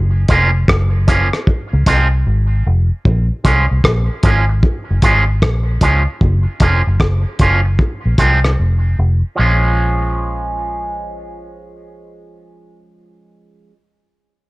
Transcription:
Already playing: F#1
0.28 F1 F3 A#3 C#4 F4, kick, closed hi-hat
0.68 F#1, kick, cross-stick
1.07 F3 A#3 C#4 F4, kick, closed hi-hat
1.33 cross-stick
1.47 kick
1.73 C#2
1.86 C2 F3 G#3 C4 F4, kick, closed hi-hat
2.27 G#1
2.67 F1
3.05 A#1, kick
3.44 C2 F3 G#3 C#4 F4, kick, closed hi-hat
3.71 C2
3.84 A#1, kick, cross-stick
4.23 G#1 F3 G#3 C#4 F4, kick, closed hi-hat
4.49 muted clean electric guitar stroke
4.63 kick
4.91 F#1
5.02 G#1 F3 G#3 C#4 F4, kick, closed hi-hat
5.42 A#1, kick, cross-stick
5.81 C#2 F3 G#3 C#4 F4, kick, closed hi-hat
6.21 F#1, kick
6.60 F1 F3 A#3 C#4 F4, kick, closed hi-hat
6.87 F#1
7.00 F#1, kick, cross-stick
7.39 F#1 F3 A#3 C#4 F4, kick, closed hi-hat
7.65 muted clean electric guitar stroke
7.79 kick
8.06 A#1
8.18 C2 F3 G#3 C4 F4, kick, closed hi-hat
8.45 cross-stick
8.59 F1
8.99 F1
9.36 A#1 F3 G#3 C#4
9.41 F4

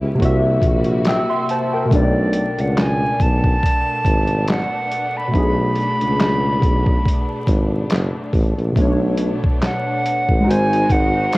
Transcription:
Already playing: C#2 C#3 B3 C#4 E4 G4 B4 E5
0.15 C3 A#3
0.19 C2 C3 G3 A#3 E4 F#4, kick, closed hi-hat
0.25 E5
0.62 A#1, kick, closed hi-hat
0.84 closed hi-hat
1.05 G5 E6, snare, clap, closed hi-hat
1.29 E5 C6
1.49 C5 A5, closed hi-hat
1.73 A#4 G5
1.85 B2 A3
1.91 B1 A3 B3 D4 D5, kick, closed hi-hat
2.33 closed hi-hat
2.59 C#2 F#5, closed hi-hat
2.77 G#5, snare, clap, closed hi-hat
3.20 B1 A5, kick, closed hi-hat
3.44 kick
3.63 kick, closed hi-hat
4.05 G#1, kick, closed hi-hat
4.27 closed hi-hat
4.48 F#5, snare, clap, closed hi-hat
4.92 closed hi-hat
5.17 B5
5.28 B2 A3
5.34 B1 D4 G#4, kick, closed hi-hat
5.76 closed hi-hat
6.01 C#2, closed hi-hat
6.20 snare, clap, closed hi-hat
6.62 B1, kick, closed hi-hat
6.86 kick
7.05 kick, closed hi-hat
7.47 G#1, kick, snare, closed hi-hat
7.90 F#1, snare, clap, closed hi-hat
8.33 A1, kick, open hi-hat
8.58 A#1, closed hi-hat
8.71 B2 A3
8.76 B1 A3 B3 D4, kick, closed hi-hat
8.81 C#5
9.18 closed hi-hat
9.44 kick
9.62 F#5, snare, clap, closed hi-hat
10.06 closed hi-hat
10.29 A1, kick
10.40 G#3 D#4
10.47 G#1 G#3 D#4 F#4 A#4 C5 G#5, closed hi-hat
10.73 closed hi-hat
10.90 G#1 F#5, kick, closed hi-hat
11.33 clap, closed hi-hat

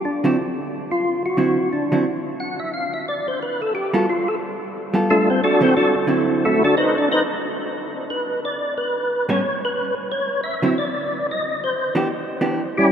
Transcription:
0.05 D4
0.24 D3 F#3 C4 E4
0.92 F4
1.26 F#4
1.37 D3 F#3 C4 E4 F#4
1.73 D4
1.92 D3 F#3 C4 E4
2.40 F#5
2.59 E5
2.74 F5
2.94 E5
3.08 D5
3.28 C5
3.43 B4
3.62 A4
3.75 G4
3.93 G3 B3 F4 F#4 A4
4.10 F4
4.28 A4
4.94 G3 B3 F4 A4
5.10 A3 D4 F4 A4
5.30 C4 C5
5.44 D4 F#4 A4 D5
5.61 D3 F#3 C4 E4 F#4 A4 C5
5.77 D4 F#4 A4 D5
6.07 D3 F#3 C4 E4
6.45 A3 E4 F#4 A4
6.64 D4 F#4 A4 D5
6.77 D#4 B4 C5 D#5
6.98 D4 D5
7.12 D#4 B4 C5 D#5
8.10 B4
8.45 D5
8.78 B4
9.29 A2 G3 B3 C#4 C#5
9.65 B4
10.12 C#5
10.44 E5
10.62 D3 F#3 C4 E4
10.78 D5
11.31 D#5
11.64 C5
11.95 E3 B3 D4 G4
12.41 E3 B3 D4 G4
12.77 G3 C#4 E4 G4

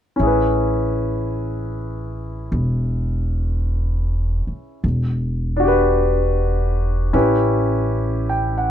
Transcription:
0.16 A1 C#4 E4
0.23 G#4
0.27 B4
2.52 E1
4.47 muted upright bass stroke
4.84 E1
5.56 D4 F#4
5.64 G4
5.68 B4
7.13 A1 C#4 E4 G4 B4
8.29 G5
8.58 F#5

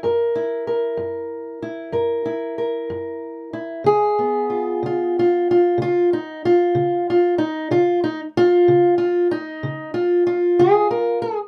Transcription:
0.03 F#2 A#4
0.35 E4
0.67 A#4
0.97 F#2
1.62 E4
1.92 F#2 A#4
2.26 E4
2.58 A#4
2.90 F#2
3.53 E4
3.84 C#3 G#4
4.19 B3
4.50 F4
4.83 C#3 F4
5.19 F4
5.51 F4
5.78 C#3
5.82 F4
6.13 D#4
6.45 F4
6.75 C#3
7.10 F4
7.38 D#4
7.71 C#3 F4
8.04 D#4
8.37 F4
8.68 C#3
8.98 F4
9.31 D#4
9.63 C#3
9.94 F4
10.27 F4
10.59 C#3 G#4
10.91 A#4
11.22 G#4

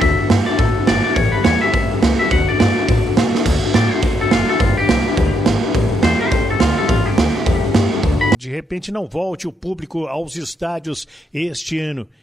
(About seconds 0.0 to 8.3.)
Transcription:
0.01 D2 D3 A3 D4 F#4 A4 E5, kick, open hi-hat
0.19 D4 F#4 A4
0.30 G2 A3 D4 F#4 A4, snare, open hi-hat
0.46 F#4 A4 D5, muted upright bass stroke
0.50 D4
0.58 A2 D3 A3 D4 F#4 A4, kick, open hi-hat
0.77 D4 F#4 A4
0.87 G1 A3 D4 A4 D5, snare, open hi-hat
1.04 F#4 A4 D5
1.08 D4
1.15 A1 A2 E3 G3 C#4 G4 A4 C#5, kick, open hi-hat
1.32 G4 A4 B4, muted upright bass stroke
1.36 G3 C#4
1.44 E2 G3 C#4 G4 A4 C#5, snare, open hi-hat
1.61 G3 C#4 G4 A4 E5, muted upright bass stroke
1.73 C#2 A2 E3 G3 C#4 G4 A4, kick, open hi-hat
1.91 A1 G3 C#4 G4 A4
2.02 C#2 G3 C#4 G4 A4, snare, open hi-hat
2.19 G3 C#4 G4 A4 E5
2.31 D2 D3 A3 D4 F#4 A4 F#5, kick, open hi-hat
2.49 D4 F#4 A4 D5
2.60 G2 A3 F#4 A4 D5, snare, open hi-hat
2.77 D4 F#4 A4, muted upright bass stroke
2.89 A2 D3 A3 D4 F#4 A4, kick, open hi-hat
3.06 D4 F#4 A4, muted upright bass stroke
3.17 B2 A3 D4 F#4 A4, snare, open hi-hat
3.35 D4 F#4 A4, muted upright bass stroke, snare
3.45 D2 D3 A3 D4 F#4 A4, kick, crash
3.64 D4 F#4 A4
3.74 A2 A3 D4 A4 D5, snare, open hi-hat
3.92 D4 F#4 A4 C5, muted upright bass stroke
4.03 F#2 D3 A3 D4 F#4 A4, kick, open hi-hat
4.20 D2 D4 F#4 A4
4.31 F#1 F4, snare, open hi-hat
4.49 D4 F#4 A4, muted upright bass stroke
4.59 G1 G3 D4 F4 G4 B4, kick, open hi-hat
4.77 D4 G4 B4, muted upright bass stroke
4.89 B1 G3 B4, snare, open hi-hat
5.07 D4 G4 B4
5.17 D2 G3 D4 G4 B4, kick, open hi-hat
5.35 D4 G4 B4, muted upright bass stroke
5.45 G#1 G3 D4 G4 B4, snare, open hi-hat
5.63 D4 G4 B4, muted upright bass stroke
5.74 A1 A2 E3 G3 C#4 G4 A4, kick, open hi-hat
5.91 G3 C#4 G4 A4, muted upright bass stroke
6.03 E2 G3 C#4 G4 A4 C5, snare, open hi-hat
6.21 G3 C#4 G4 A4 C5, muted upright bass stroke
6.31 C#2 A2 E3 G3 C#4 G4 A4, kick, open hi-hat
6.50 A1 G3 C#4 G4 A4
6.60 D2 G3 C#4 F4 G4 A4, snare, open hi-hat
6.78 G3 C#4 G4 A4
6.88 A1 A2 E3 G3 C#4 F4 G4 A4, kick, open hi-hat
7.06 G3 C#4 G4 A4, muted upright bass stroke
7.17 D2 G3 C#4 G4 A4, snare, open hi-hat
7.35 G3 C#4 G4 A4
7.46 E2 A2 E3 G3 C#4 G4 A4, kick, open hi-hat
7.63 G3 C#4 G4 A4
7.74 G2 G3 C#4 G4 A4, snare, open hi-hat
7.93 G3 C#4 G4 A4
8.03 D2 D3 A3 D4 F#4 A4, kick, open hi-hat
8.21 D4 F#4 A4 B5, muted upright bass stroke
8.32 A2

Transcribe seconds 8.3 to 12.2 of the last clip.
de repente não volte o público aos estádios este ano.